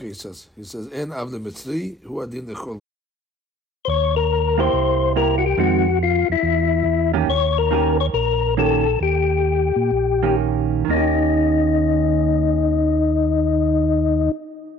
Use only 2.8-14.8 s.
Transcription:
3.85 tonewheel organ D#2 C5
3.89 tonewheel organ C#5
4.16 tonewheel organ A#4
4.58 hollow-body jazz guitar A#3 E4 G4, tonewheel organ C5
4.73 tonewheel organ C2
5.16 hollow-body jazz guitar A#3 E4 G4, tonewheel organ A#4
5.38 tonewheel organ F#4
5.46 tonewheel organ G4
5.57 tonewheel organ F2 F#4, hollow-body jazz guitar D#3 G#3 C4
6.03 tonewheel organ F4
6.29 tonewheel organ F2 E4
6.42 tonewheel organ E2
6.84 tonewheel organ E2
7.13 hollow-body jazz guitar D#3 A#3 C#4 G4
7.27 tonewheel organ D#2 C#5
7.58 tonewheel organ A#4
7.71 hollow-body jazz guitar D#3 A#3 C#4 G4
8.00 tonewheel organ C#5
8.13 tonewheel organ A#1 A#4
8.57 hollow-body jazz guitar D#3 A#3 C#4 G4, tonewheel organ A4
9.00 tonewheel organ D#2 G4
9.76 tonewheel organ A#2
9.91 tonewheel organ A#1
10.23 hollow-body jazz guitar D#3 A#3 C#4 G4
10.85 tonewheel organ D#2, hollow-body jazz guitar D#3
10.89 hollow-body jazz guitar A#3, tonewheel organ D#4
10.94 hollow-body jazz guitar C#4 G4

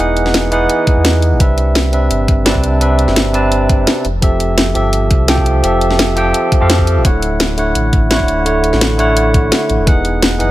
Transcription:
Already playing: tine electric piano E3
0.00 sub bass E1, tine electric piano B3 D#4 G#4 F#5
0.17 closed hi-hat
0.26 snare
0.34 snare, closed hi-hat
0.51 tine electric piano E3 B3 D#4 G#4 F#5, closed hi-hat
0.70 closed hi-hat
0.87 kick, closed hi-hat
0.97 sub bass E2
1.05 snare, closed hi-hat
1.22 closed hi-hat
1.32 sub bass G#1
1.39 sub bass C2, tine electric piano C3 C4 D4 B4 E5, kick, closed hi-hat
1.58 closed hi-hat
1.75 snare, closed hi-hat
1.92 tine electric piano C3 C4 D4 B4 E5, closed hi-hat
2.11 sub bass G1, closed hi-hat
2.28 sub bass G1, kick, closed hi-hat
2.45 tine electric piano C3 C4 D4 B4 A5, snare, closed hi-hat
2.55 sub bass C2, kick
2.64 closed hi-hat
2.80 tine electric piano C3 C4 D4 B4 E5, closed hi-hat
2.99 closed hi-hat
3.08 sub bass G1, snare
3.16 snare, closed hi-hat
3.33 tine electric piano C3 C4 D4 B4 A5, closed hi-hat
3.52 closed hi-hat
3.69 kick, closed hi-hat
3.87 snare, closed hi-hat
4.05 sub bass F1, closed hi-hat
4.14 sub bass F1
4.21 tine electric piano F3 C4 G4 A4 E5, kick, closed hi-hat
4.40 closed hi-hat
4.58 snare, closed hi-hat
4.74 sub bass G1, tine electric piano F3 C4 G4 A4 E5, closed hi-hat
4.93 closed hi-hat
5.11 sub bass C2, kick, closed hi-hat
5.28 tine electric piano F3 C4 G4 A4 G5, snare, closed hi-hat
5.38 kick
5.46 closed hi-hat
5.63 sub bass F1, tine electric piano F3 C4 G4 A4 E5, closed hi-hat
5.81 closed hi-hat
5.91 snare
5.99 snare, closed hi-hat
6.16 tine electric piano F3 C4 G4 A4 G5, closed hi-hat
6.34 closed hi-hat
6.52 kick, closed hi-hat
6.61 sub bass F2, tine electric piano F3 C4 G4 A4 F5
6.70 snare, closed hi-hat
6.79 kick
6.87 closed hi-hat
6.96 sub bass A1
7.04 sub bass D1, tine electric piano D3 A3 E4 C#5 F#5, kick, closed hi-hat
7.22 closed hi-hat
7.40 snare, closed hi-hat
7.57 tine electric piano D3 A3 E4 C#5 F#5, closed hi-hat
7.75 sub bass A1, closed hi-hat
7.93 sub bass A1, kick, closed hi-hat
8.10 tine electric piano D3 A3 E4 C#5 F#5, snare, closed hi-hat
8.20 sub bass D1, kick
8.28 closed hi-hat
8.45 tine electric piano D3 A3 E4 C#5 F#5, closed hi-hat
8.64 closed hi-hat
8.73 sub bass A1, snare
8.81 snare, closed hi-hat
8.98 tine electric piano D3 A3 E4 C#5 F#5, closed hi-hat
9.17 closed hi-hat
9.34 kick, closed hi-hat
9.52 snare, closed hi-hat
9.70 sub bass A1, closed hi-hat
9.79 sub bass E1
9.86 tine electric piano E3 B3 D#4 G#4 F#5, kick, closed hi-hat
10.05 closed hi-hat
10.22 snare, closed hi-hat
10.39 sub bass F#1, tine electric piano E3 B3 D#4 G#4 F#5, closed hi-hat

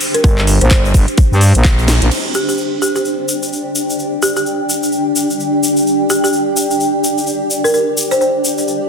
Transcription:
Already playing: ambient pad D4 G4 C5 G5
0.01 open hi-hat, shaker
0.14 marimba A#4, closed hi-hat, shaker
0.24 fm bass G1, marimba A#4, kick, closed hi-hat, shaker
0.38 clap, shaker
0.47 open hi-hat, shaker
0.61 fm bass A#1, marimba C5, closed hi-hat, shaker
0.70 fm bass G1, marimba C5, kick, clap, closed hi-hat, shaker
0.85 shaker
0.94 fm bass G1, kick, open hi-hat, shaker
1.08 closed hi-hat, shaker
1.17 kick, closed hi-hat, shaker
1.32 fm bass G2, shaker
1.41 open hi-hat, shaker
1.55 fm bass A#1, closed hi-hat, shaker
1.64 kick, clap, closed hi-hat, shaker
1.79 shaker
1.88 snare, open hi-hat, shaker
2.02 fm bass A#1, closed hi-hat, shaker
2.11 ambient pad D4, crash, shaker
2.34 marimba G4, ambient pad G4, shaker
2.49 marimba G4, shaker
2.57 ambient pad D5, shaker
2.82 marimba G4, shaker
2.96 marimba G4, ambient pad G5, shaker
3.05 shaker
3.28 shaker
3.43 shaker
3.53 shaker
3.75 shaker
3.90 shaker
3.99 shaker
4.22 marimba G4, shaker
4.36 marimba G4, shaker
4.46 shaker
4.69 shaker
4.83 shaker
4.92 shaker
5.16 shaker
5.30 shaker
5.40 shaker
5.63 shaker
5.77 shaker
5.87 shaker
6.10 marimba G4, shaker
6.24 marimba G4, shaker
6.33 shaker
6.57 shaker
6.71 shaker
6.80 shaker
7.04 shaker
7.18 shaker
7.27 shaker
7.50 shaker
7.64 marimba A#4, shaker
7.74 marimba A#4, shaker
7.97 shaker
8.11 marimba C5, shaker
8.21 marimba C5, shaker
8.45 shaker
8.58 shaker
8.68 shaker

